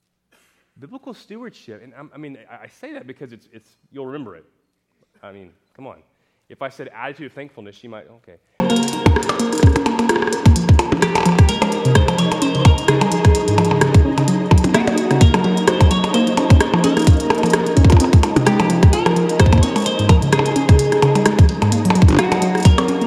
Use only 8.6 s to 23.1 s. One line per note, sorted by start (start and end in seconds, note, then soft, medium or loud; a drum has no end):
8.70 8.80 A#3 loud
8.70 10.05 A#4 loud
8.70 closed hi-hat soft
8.76 closed hi-hat medium
8.83 closed hi-hat medium
8.88 closed hi-hat medium
8.93 9.00 D#4 medium
8.93 closed hi-hat medium
9.06 9.14 A#3 medium
9.06 kick loud
9.06 closed hi-hat soft
9.06 percussion blips medium
9.16 9.23 A#3 medium
9.16 cross-stick loud
9.23 closed hi-hat loud
9.29 closed hi-hat soft
9.29 percussion blips medium
9.39 9.47 A#3 loud
9.39 closed hi-hat medium
9.53 9.58 D#4 medium
9.53 cross-stick soft
9.53 closed hi-hat soft
9.55 closed hi-hat soft
9.58 cross-stick soft
9.58 closed hi-hat medium
9.63 9.67 C#4 medium
9.63 kick loud
9.63 closed hi-hat soft
9.67 cross-stick soft
9.67 closed hi-hat soft
9.73 cross-stick medium
9.73 closed hi-hat soft
9.76 9.84 C#4 medium
9.76 closed hi-hat soft
9.76 percussion blips medium
9.86 9.90 A#3 loud
9.86 closed hi-hat soft
9.86 percussion blips medium
9.99 10.05 A#3 loud
9.99 closed hi-hat soft
9.99 percussion blips medium
10.09 10.16 F4 loud
10.09 cross-stick loud
10.09 closed hi-hat medium
10.16 cross-stick medium
10.22 cross-stick medium
10.27 cross-stick medium
10.33 10.37 A#4 medium
10.33 closed hi-hat medium
10.46 10.54 A#3 medium
10.46 kick loud
10.46 closed hi-hat soft
10.46 percussion blips medium
10.56 10.67 F3 loud
10.56 23.06 D#4 medium
10.56 23.06 D#5 medium
10.56 closed hi-hat loud
10.69 kick loud
10.79 10.86 F4 loud
10.79 closed hi-hat medium
10.79 percussion blips medium
10.92 11.00 F3 medium
10.92 percussion blips medium
11.02 11.09 F3 medium
11.02 11.46 G4 medium
11.02 cross-stick loud
11.02 closed hi-hat medium
11.15 closed hi-hat soft
11.15 percussion blips medium
11.18 percussion blips medium
11.20 percussion blips medium
11.23 closed hi-hat medium
11.23 percussion blips soft
11.26 11.33 F3 loud
11.26 percussion blips soft
11.29 percussion blips soft
11.32 percussion blips soft
11.35 kick loud
11.35 cross-stick medium
11.35 closed hi-hat soft
11.35 percussion blips soft
11.49 11.53 G#3 medium
11.49 11.95 A#4 loud
11.49 closed hi-hat loud
11.62 11.70 G#3 medium
11.62 cross-stick medium
11.62 closed hi-hat soft
11.62 percussion blips medium
11.72 closed hi-hat soft
11.85 11.91 C3 loud
11.85 closed hi-hat soft
11.95 12.18 C5 loud
11.95 kick loud
11.95 cross-stick loud
11.95 closed hi-hat loud
12.08 12.14 F3 medium
12.08 closed hi-hat soft
12.08 percussion blips medium
12.18 12.29 F3 loud
12.18 12.42 C#5 loud
12.18 closed hi-hat medium
12.32 closed hi-hat soft
12.32 percussion blips medium
12.42 12.49 C#4 loud
12.42 12.59 C5 loud
12.42 closed hi-hat loud
12.55 12.63 C#3 medium
12.55 closed hi-hat soft
12.60 12.65 C5 medium
12.65 12.89 A#4 loud
12.65 kick loud
12.65 closed hi-hat medium
12.65 percussion blips medium
12.78 closed hi-hat soft
12.88 12.96 C#3 loud
12.88 13.78 G#4 medium
12.88 cross-stick loud
12.88 closed hi-hat medium
13.01 13.07 G3 medium
13.01 closed hi-hat soft
13.01 percussion blips medium
13.12 13.16 F3 medium
13.12 closed hi-hat medium
13.25 13.33 F3 medium
13.25 kick loud
13.25 cross-stick medium
13.25 closed hi-hat soft
13.35 closed hi-hat medium
13.48 13.54 G#2 loud
13.48 closed hi-hat soft
13.58 13.69 F3 loud
13.58 closed hi-hat soft
13.58 percussion blips medium
13.65 closed hi-hat soft
13.71 13.77 C#3 medium
13.71 percussion blips medium
13.81 13.92 C#3 loud
13.81 cross-stick loud
13.81 closed hi-hat loud
13.94 kick loud
13.94 closed hi-hat soft
14.05 14.12 C#4 loud
14.18 14.26 C#3 medium
14.18 closed hi-hat soft
14.18 percussion blips medium
14.28 14.35 F#3 medium
14.28 closed hi-hat loud
14.51 14.58 F#3 loud
14.51 kick loud
14.51 percussion blips medium
14.58 closed hi-hat medium
14.64 14.70 C4 medium
14.64 closed hi-hat soft
14.64 percussion blips medium
14.74 14.79 A#3 medium
14.74 15.22 F#4 medium
14.74 cross-stick loud
14.74 closed hi-hat medium
14.87 14.96 A#3 medium
14.87 closed hi-hat soft
14.87 percussion blips medium
14.98 closed hi-hat medium
15.11 15.16 C#3 loud
15.11 cross-stick medium
15.11 closed hi-hat soft
15.21 15.32 A#3 loud
15.21 15.67 A#4 loud
15.21 kick loud
15.21 closed hi-hat medium
15.34 15.40 F#3 medium
15.34 cross-stick medium
15.34 closed hi-hat soft
15.34 percussion blips medium
15.44 15.55 F#3 loud
15.44 closed hi-hat soft
15.57 closed hi-hat soft
15.67 15.75 F#4 loud
15.67 15.89 C5 loud
15.67 cross-stick loud
15.67 closed hi-hat loud
15.80 15.89 F#3 medium
15.80 kick loud
15.80 closed hi-hat soft
15.80 percussion blips medium
15.91 15.98 F#3 medium
15.91 16.14 C#5 loud
15.91 closed hi-hat medium
16.04 closed hi-hat soft
16.04 percussion blips soft
16.14 16.21 A#3 loud
16.14 16.84 C5 loud
16.14 closed hi-hat medium
16.27 16.33 D#4 medium
16.27 closed hi-hat soft
16.37 16.41 C#4 medium
16.37 closed hi-hat medium
16.37 percussion blips medium
16.50 16.59 C#4 medium
16.50 kick loud
16.50 closed hi-hat soft
16.50 percussion blips soft
16.60 cross-stick loud
16.60 closed hi-hat medium
16.74 16.79 F3 loud
16.74 percussion blips medium
16.84 16.94 C#4 loud
16.84 17.73 A#4 medium
16.84 closed hi-hat medium
16.97 17.02 A#3 medium
16.97 cross-stick medium
16.97 closed hi-hat soft
16.99 closed hi-hat soft
17.02 closed hi-hat soft
17.04 17.18 A#3 loud
17.04 closed hi-hat soft
17.07 kick loud
17.07 closed hi-hat medium
17.13 closed hi-hat soft
17.17 closed hi-hat soft
17.20 closed hi-hat soft
17.30 17.41 A#3 medium
17.30 cross-stick medium
17.30 closed hi-hat soft
17.30 percussion blips medium
17.35 closed hi-hat soft
17.38 closed hi-hat soft
17.43 17.49 F3 medium
17.43 closed hi-hat soft
17.43 percussion blips soft
17.46 closed hi-hat soft
17.50 cross-stick loud
17.50 closed hi-hat soft
17.53 17.58 A#4 medium
17.53 closed hi-hat medium
17.66 closed hi-hat soft
17.77 17.84 C#4 loud
17.77 kick medium
17.77 closed hi-hat medium
17.84 kick medium
17.90 17.98 F4 loud
17.90 kick medium
17.90 closed hi-hat soft
17.90 percussion blips soft
17.97 18.07 C4 medium
17.97 closed hi-hat medium
17.97 percussion blips soft
18.04 percussion blips soft
18.13 18.21 G#3 medium
18.13 kick loud
18.13 closed hi-hat soft
18.23 closed hi-hat medium
18.23 percussion blips medium
18.36 18.42 C3 loud
18.36 closed hi-hat soft
18.36 percussion blips medium
18.46 18.57 G#3 loud
18.46 18.90 G4 medium
18.46 cross-stick loud
18.46 closed hi-hat medium
18.60 18.65 F3 medium
18.60 closed hi-hat soft
18.60 percussion blips medium
18.70 18.80 F3 loud
18.70 closed hi-hat medium
18.83 kick loud
18.83 cross-stick medium
18.83 closed hi-hat soft
18.93 19.00 F4 loud
18.93 19.39 A#4 loud
18.93 closed hi-hat medium
19.06 19.14 F3 medium
19.06 cross-stick medium
19.06 closed hi-hat soft
19.06 percussion blips medium
19.16 19.23 F3 medium
19.16 closed hi-hat soft
19.29 closed hi-hat soft
19.39 19.47 F3 loud
19.39 19.61 C5 loud
19.39 kick loud
19.39 cross-stick loud
19.39 closed hi-hat medium
19.46 kick medium
19.52 19.58 A#3 medium
19.52 kick medium
19.52 closed hi-hat soft
19.52 percussion blips medium
19.58 kick medium
19.63 19.70 C4 medium
19.63 19.86 C#5 loud
19.63 closed hi-hat medium
19.76 19.84 G#3 medium
19.76 closed hi-hat soft
19.76 percussion blips medium
19.78 closed hi-hat soft
19.80 closed hi-hat soft
19.82 closed hi-hat soft
19.84 20.09 C5 loud
19.84 closed hi-hat soft
19.86 closed hi-hat medium
19.99 20.05 G#2 loud
19.99 closed hi-hat soft
20.09 20.20 F3 loud
20.09 20.15 A#4 loud
20.09 kick loud
20.09 closed hi-hat medium
20.09 percussion blips medium
20.22 20.28 C#3 medium
20.22 closed hi-hat soft
20.32 20.43 C#3 loud
20.32 21.22 G#4 medium
20.32 cross-stick loud
20.32 closed hi-hat medium
20.39 percussion blips medium
20.46 closed hi-hat soft
20.56 20.63 C#4 loud
20.56 closed hi-hat medium
20.69 20.77 C#3 medium
20.69 kick loud
20.69 cross-stick medium
20.69 closed hi-hat soft
20.79 20.86 C#3 medium
20.79 closed hi-hat medium
20.92 cross-stick medium
20.92 closed hi-hat soft
21.02 21.09 C#3 loud
21.02 closed hi-hat soft
21.02 percussion blips medium
21.15 21.21 G3 medium
21.15 closed hi-hat soft
21.15 percussion blips medium
21.26 21.33 G#3 medium
21.26 cross-stick loud
21.26 closed hi-hat medium
21.39 21.47 F3 medium
21.39 kick loud
21.39 closed hi-hat soft
21.49 closed hi-hat medium
21.62 21.68 G#2 loud
21.62 closed hi-hat soft
21.62 percussion blips medium
21.72 21.83 A#3 loud
21.72 closed hi-hat medium
21.85 21.91 F#3 medium
21.85 closed hi-hat soft
21.90 percussion blips medium
21.95 22.06 F#3 loud
21.95 closed hi-hat medium
22.02 kick loud
22.08 closed hi-hat soft
22.08 percussion blips soft
22.10 percussion blips soft
22.13 percussion blips medium
22.15 percussion blips medium
22.17 22.67 F#4 medium
22.17 22.26 F#4 loud
22.17 cross-stick loud
22.17 closed hi-hat medium
22.17 percussion blips medium
22.32 22.40 F#3 medium
22.32 closed hi-hat soft
22.32 percussion blips medium
22.42 22.49 F#3 medium
22.42 closed hi-hat medium
22.55 cross-stick medium
22.55 closed hi-hat soft
22.58 closed hi-hat soft
22.60 closed hi-hat soft
22.63 22.72 F#3 loud
22.63 closed hi-hat soft
22.65 23.06 A#4 loud
22.65 kick loud
22.65 closed hi-hat medium
22.78 22.84 C4 medium
22.78 cross-stick medium
22.78 closed hi-hat soft
22.78 percussion blips medium
22.88 22.95 C#4 medium
22.88 closed hi-hat soft
23.01 23.06 A#3 medium
23.01 closed hi-hat soft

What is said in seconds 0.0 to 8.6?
Biblical stewardship, and I mean, I say that because it's, it's, you'll remember it. I mean, come on. If I said attitude of thankfulness, you might, okay.